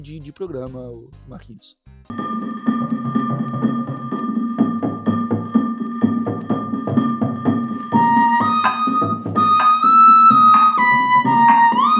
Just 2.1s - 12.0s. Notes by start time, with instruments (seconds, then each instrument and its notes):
2.18 taiko high, high woodblock
2.33 taiko high
2.42 taiko high, high woodblock
2.56 taiko high, high woodblock
2.66 taiko, taiko high, high woodblock
2.81 taiko mid, taiko high
2.91 taiko high, high woodblock
3.04 taiko mid, taiko high, high woodblock
3.15 taiko high, high woodblock
3.29 taiko mid, taiko high
3.39 taiko high, high woodblock
3.53 taiko mid, taiko high, high woodblock
3.62 taiko, taiko mid, taiko high, high woodblock
3.78 taiko mid, taiko high
3.87 taiko mid, taiko high, high woodblock
4.02 taiko high, high woodblock
4.11 taiko high, high woodblock
4.28 taiko high
4.35 taiko high, high woodblock
4.49 taiko high, high woodblock
4.58 taiko, taiko low-mid, taiko high, high woodblock
4.75 taiko high
4.83 taiko low-mid, taiko high, high woodblock
4.98 taiko high
5.06 taiko low-mid, taiko high, high woodblock
5.22 taiko high
5.31 taiko low-mid, taiko high, high woodblock
5.45 taiko high, high woodblock
5.54 taiko, taiko high, high woodblock
5.70 taiko high
5.78 taiko high, high woodblock
5.91 taiko high, high woodblock
6.01 taiko low-mid, taiko high, high woodblock
6.17 taiko high
6.25 taiko low-mid, taiko high, high woodblock
6.40 taiko high, high woodblock
6.49 taiko, taiko low-mid, taiko mid, taiko high, high woodblock
6.64 taiko high
6.72 taiko high, high woodblock
6.87 taiko low-mid, taiko mid, taiko high, high woodblock
6.97 taiko high, high woodblock
7.11 taiko high
7.21 taiko low-mid, taiko mid, taiko high, high woodblock
7.36 taiko high, high woodblock
7.45 taiko, taiko low-mid, taiko mid, taiko high, high woodblock
7.61 taiko high
7.68 taiko high, high woodblock
7.83 high woodblock
7.92 piccolo A#5, taiko low-mid, taiko mid, taiko high, high woodblock
8.08 taiko high
8.16 taiko high, high woodblock
8.30 taiko high, high woodblock
8.40 piccolo D#6, taiko, taiko low-mid, taiko high, high woodblock
8.55 taiko high
8.64 taiko rim, taiko high, high woodblock
8.78 taiko high
8.88 taiko high, high woodblock
9.02 taiko low-mid, taiko high
9.11 taiko high
9.26 taiko low-mid
9.35 piccolo D#6, taiko low-mid, taiko high, high woodblock
9.50 taiko high
9.59 taiko rim, taiko high
9.74 taiko high
9.82 piccolo E6, taiko high, high woodblock
9.98 taiko high
10.06 taiko high, high woodblock
10.22 taiko high
10.30 piccolo D#6, taiko, taiko mid, taiko high, high woodblock
10.45 taiko high
10.54 taiko rim, taiko high, high woodblock
10.68 taiko high
10.77 piccolo B5, taiko high, high woodblock
10.91 taiko mid, taiko high
11.00 taiko high
11.14 taiko mid, taiko high
11.24 piccolo A#5, taiko mid, taiko high, high woodblock
11.39 taiko high
11.48 taiko rim, taiko high
11.62 taiko high, high woodblock
11.72 piccolo D#6, taiko high, high woodblock
11.87 taiko high
11.95 taiko high, high woodblock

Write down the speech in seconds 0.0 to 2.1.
de, de programa, Marquinhos.